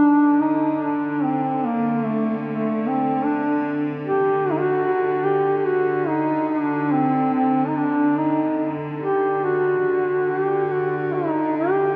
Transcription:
Already playing: D3 D4
0.41 D#4
0.81 D4
1.23 C4
1.65 A#3
2.04 A3
2.46 A3
2.87 C4
3.26 D4
4.06 G4
4.45 F#4
4.51 D#4
4.59 F#4
5.25 G4
5.58 G4
5.65 F#4
6.08 D#4
6.48 D4
6.92 C4
7.33 C4
7.67 D#4
7.76 D4
8.17 D#4
9.01 G4
9.44 F#4
9.86 D3
10.30 G4
10.71 F#4
11.14 D#4
11.57 G4

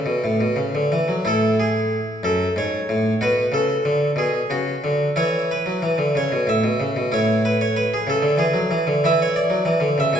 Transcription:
Already playing: E4 A4
0.06 B2
0.24 A2
0.41 B2
0.56 C#3
0.75 D3
0.92 E3
1.08 F#3
1.25 A2 E4 A4
1.60 G#4
2.23 F#2 A4
2.56 G#2 C#5
2.89 A2
3.21 B2 F#4 B4
3.52 C#3 A4
3.85 D3
4.16 B2 G#4
4.50 C#3 F#4
4.84 D3
5.16 E3 E4 C#5
5.51 B4
5.66 F#3
5.82 E3
5.98 D3
6.15 C#3 C#5
6.32 B2
6.47 A2 E5
6.64 B2
6.80 C#3
6.96 B2
7.12 A2 E4 C#5
7.45 B4
7.61 C#5
7.77 B4
7.94 G#4
8.07 C#3 A4
8.22 D3
8.37 E3 G#4
8.54 F#3
8.71 E3
8.87 D3
9.04 E3 E4 E5
9.22 C#5
9.36 D5
9.50 F#3
9.65 E3
9.80 D3
9.98 C#3 E5
10.13 B2 G#5

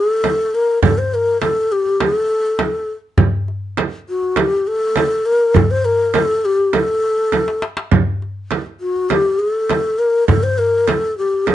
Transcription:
Already playing: A4
0.24 darbuka tek, frame drum
0.55 A#4
0.83 A4, frame drum, darbuka dum
0.98 C5
1.12 A#4, darbuka ka
1.41 A4, darbuka tek, frame drum
1.56 darbuka ka
1.72 G4
1.86 darbuka ka
2.00 A4, darbuka tek, frame drum
2.15 darbuka ka
2.59 darbuka tek, frame drum
3.18 darbuka dum, frame drum
3.48 darbuka ka
3.77 darbuka tek, frame drum
3.93 darbuka ka
4.09 F#4
4.23 darbuka ka
4.36 G4, darbuka tek, frame drum
4.52 darbuka ka
4.67 A4
4.96 darbuka tek, frame drum
5.26 A#4
5.54 A4, frame drum, darbuka dum
5.71 C5
5.85 A#4, darbuka ka
6.14 A4, darbuka tek, frame drum
6.45 G4
6.59 darbuka ka
6.73 A4, darbuka tek, frame drum
6.88 darbuka ka
7.32 darbuka tek, frame drum
7.48 darbuka ka
7.62 darbuka tek
7.77 darbuka ka
7.91 frame drum, darbuka dum
8.22 darbuka ka
8.51 darbuka tek, frame drum
8.66 darbuka ka
8.81 F#4
8.96 darbuka ka
9.09 G4, darbuka tek, frame drum
9.26 darbuka ka
9.39 G#4
9.51 A4
9.69 darbuka tek, frame drum
9.99 A#4
10.28 A4, frame drum, darbuka dum
10.43 C5
10.58 A#4, darbuka ka
10.88 A4, darbuka tek, frame drum
11.04 darbuka ka
11.18 G4
11.33 darbuka ka
11.47 A4, darbuka tek, frame drum

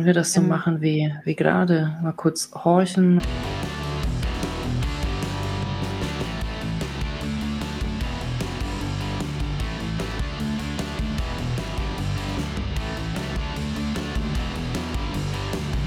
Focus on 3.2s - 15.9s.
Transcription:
3.23 E1 E2 B2 E3, kick, crash
3.43 G1 G2 D3 G3, crash
3.63 D2 D3 A3 D4, snare, crash
3.83 crash
4.03 E1 E2 B2, kick, crash
4.23 E1 E2 B2 E3, kick, crash
4.33 snare
4.43 snare, crash
4.63 E1 E2 B2, crash
4.82 D2 D3 A3 D4, kick, crash
5.02 G1 G2 D3 G3, kick, crash
5.23 snare, crash
5.43 crash
5.62 high tom
5.82 snare
6.01 D2 D3 A3 D4, snare
6.21 A1 A2 E3 A3, snare
6.41 A1 A2 E3 A3, kick, crash
6.61 A1 A2 E3 A3, crash
6.81 C#2 A2 E3 A3, snare, crash
7.01 D2 D3 A3 D4, kick, crash
7.21 D2 D3 A3 D4, crash
7.41 D2 D3 A3 D4, crash
7.60 D2 D3 A3 D4, snare, crash
7.80 F#2 D3 A3 D4, kick, crash
8.00 E1 E2 B2 E3, kick, crash
8.20 E1 E2 B2 E3, crash
8.40 F#1 E2 B2 E3, snare, crash
8.60 G1 G2 D3 G3, kick, crash
8.80 G1 G2 D3 G3, crash
9.00 G2 D3 G3, crash
9.20 D2 G2 D3 G3, snare, crash
9.40 G1 G2 D3 G3, kick, crash
9.59 A1 A2 E3 A3, kick, crash
9.80 A1 A2 E3 A3, crash
9.99 A1 A2 E3 A3, snare, crash
10.19 D2 D3 A3 D4, kick, crash
10.39 D2 D3 A3 D4, crash
10.59 D2 D3 A3 D4, crash
10.78 D2 D3 A3 D4, snare, crash
10.99 D#2 D3 A3 D4, kick, crash
11.18 E1 E2 B2 E3, kick, crash
11.38 E1 E2 B2 E3, crash
11.58 G#1 E2 B2 E3, snare, crash
11.77 G1 G2 D3 G3, kick, crash
11.97 G1 G2 D3 G3, crash
12.18 G2 D3 G3, crash
12.27 snare
12.37 D2 G2 D3 G3, snare
12.57 G1 G2 D3 G3, floor tom
12.76 A1 A2 E3 A3, kick, crash
12.96 A1 A2 E3 A3, crash
13.16 C#2 A2 E3 A3, snare, crash
13.35 D2 D3 A3 D4, kick, crash
13.55 D2 D3 A3 D4, crash
13.76 D2 D3 A3 D4, crash
13.95 D2 D3 A3 D4, snare, crash
14.15 D#2 D3 A3 D4, kick, crash
14.34 E1 E2 B2 E3, kick, crash
14.54 E1 E2 B2 E3, crash
14.74 E2 B2 E3, snare, crash
14.94 G1 G2 D3 G3, kick, crash
15.13 G1 G2 D3 G3, crash
15.33 G2 D3 G3, crash
15.53 D2 G2 D3 G3, snare, crash
15.73 B1 G2 D3 G3, kick, crash

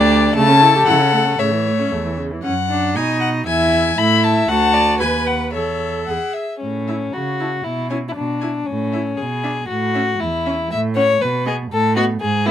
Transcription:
Already playing: D2 D4 G4 D5
0.35 C#3 A3 A4 A5
0.49 C#4
0.61 E4
0.75 G4
0.87 C#3 E4 F#5
1.00 C#4
1.13 A3
1.25 C#4
1.39 A2 C#3 C#5 E5
1.52 E3
1.66 A3
1.79 C#4
1.91 E2 A3
2.05 E3
2.18 C#3
2.32 E3
2.43 F#2 C#4 F#5
2.69 D4
2.96 B2 D#4 D#5 G#5
3.21 F#5
3.46 E2 E4 E5 G#5
3.97 A2 E4 E5 B5
4.24 A5
4.48 D2 F#4 F#5 A5
4.74 D5
4.99 D#2 B4 G#5
5.27 F#5
5.54 E2 A4 C#5 E5
6.07 E2 G#4 F#5
6.34 E5
6.60 A2 C#4
6.87 E4 E5
7.13 C#3 F#4
7.40 E4 A5
7.64 B2 E4
7.90 C#4 E4 G#5
8.09 E4
8.15 B2 D4
8.41 E4 G#5
8.66 A2 C#4
8.92 E4 E5
9.18 B2 G#4
9.44 D4 E5
9.68 A2 F#4
9.94 C#4 E5
10.20 E2 E4
10.45 C#4 E5
10.71 A2 E5
10.95 C#4 C#5 F#5
11.21 B2 B4
11.46 B3 G#4 D#5
11.71 A2 A4
11.96 B3 F#4 D#5
12.21 G#2 G#4
12.46 B3 E4 E5

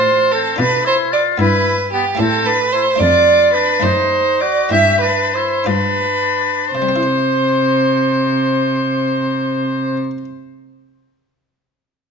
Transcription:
Already playing: A2 C4 F4 C5
0.31 C4 A4
0.56 B2 D4 F4 B4
0.85 E4 C5
1.12 F4 D5
1.37 G2 B3 E4 B4
1.93 B3 G4
2.15 A3 C4 E4 A4
2.19 A2 C4
2.46 D4 B4
2.72 E4 C5
2.96 A3 D4 D5
3.00 F2 F4
3.54 D4 B4
3.80 F#2 A3 C4 D#4 C5
3.84 F#2 D#4
4.41 F#4 D5
4.69 G2 C4 E4 G4 E5
5.01 D4 B4
5.34 E4 C5
5.64 G2 D4 F4 B4
6.73 C3 C5
6.82 G3
6.89 C4
6.96 E4
7.03 C5

